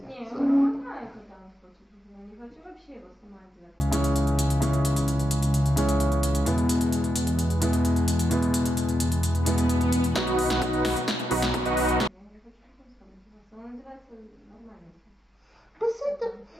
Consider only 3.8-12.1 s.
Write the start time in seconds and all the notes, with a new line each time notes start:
Already playing: C#2 C#3 E3 G#3 C#4
3.81 closed hi-hat
3.91 C#3 E3 G#3 C#4, closed hi-hat
4.04 closed hi-hat
4.16 closed hi-hat
4.27 closed hi-hat
4.39 closed hi-hat
4.50 closed hi-hat
4.60 C#3 E3 G#3 C#4, closed hi-hat
4.73 closed hi-hat
4.85 closed hi-hat
4.96 closed hi-hat
5.08 closed hi-hat
5.19 closed hi-hat
5.31 closed hi-hat
5.42 closed hi-hat
5.54 closed hi-hat
5.66 closed hi-hat
5.76 C#3 E3 G#3 C#4, closed hi-hat
5.89 closed hi-hat
6.00 closed hi-hat
6.12 closed hi-hat
6.23 closed hi-hat
6.35 closed hi-hat
6.45 E2 B2 E3 G#3 B3, closed hi-hat
6.58 closed hi-hat
6.69 closed hi-hat
6.81 closed hi-hat
6.92 closed hi-hat
7.04 closed hi-hat
7.16 closed hi-hat
7.27 closed hi-hat
7.39 closed hi-hat
7.50 closed hi-hat
7.60 B2 E3 G#3 B3, closed hi-hat
7.73 closed hi-hat
7.85 closed hi-hat
7.96 closed hi-hat
8.08 closed hi-hat
8.19 closed hi-hat
8.30 B2 E3 G#3 B3, closed hi-hat
8.42 closed hi-hat
8.54 closed hi-hat
8.66 closed hi-hat
8.77 closed hi-hat
8.89 closed hi-hat
9.00 closed hi-hat
9.12 closed hi-hat
9.23 closed hi-hat, swell
9.35 closed hi-hat
9.45 B2 E3 G#3 B3, closed hi-hat
9.58 closed hi-hat
9.69 closed hi-hat
9.81 closed hi-hat
9.92 closed hi-hat
10.04 closed hi-hat
10.14 B1 B2 F#3 B3 D#4 F#4 B4 D#5 F#5, kick, snare, closed hi-hat, riser
10.27 closed hi-hat
10.39 open hi-hat
10.50 B1 D#4 F#4 B4 F#5, snare, closed hi-hat
10.62 kick, closed hi-hat
10.73 closed hi-hat
10.85 B1 D#4 F#4 B4 D#5 F#5, snare, open hi-hat
10.96 closed hi-hat
11.08 kick, snare, closed hi-hat
11.19 closed hi-hat
11.30 B1 B2 F#3 B3 D#4 F#4 B4 D#5 F#5, open hi-hat
11.42 snare, closed hi-hat
11.54 kick, closed hi-hat
11.65 B1 D#4 F#4 B4 D#5 F#5, closed hi-hat
11.77 open hi-hat
11.89 closed hi-hat
11.99 B2 F#3 B3 D#4 F#4 B4 D#5 F#5, kick, snare, closed hi-hat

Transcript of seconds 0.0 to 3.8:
Не, ну, знаю, когда он хочет. Я не хочу вообще его сама одевать.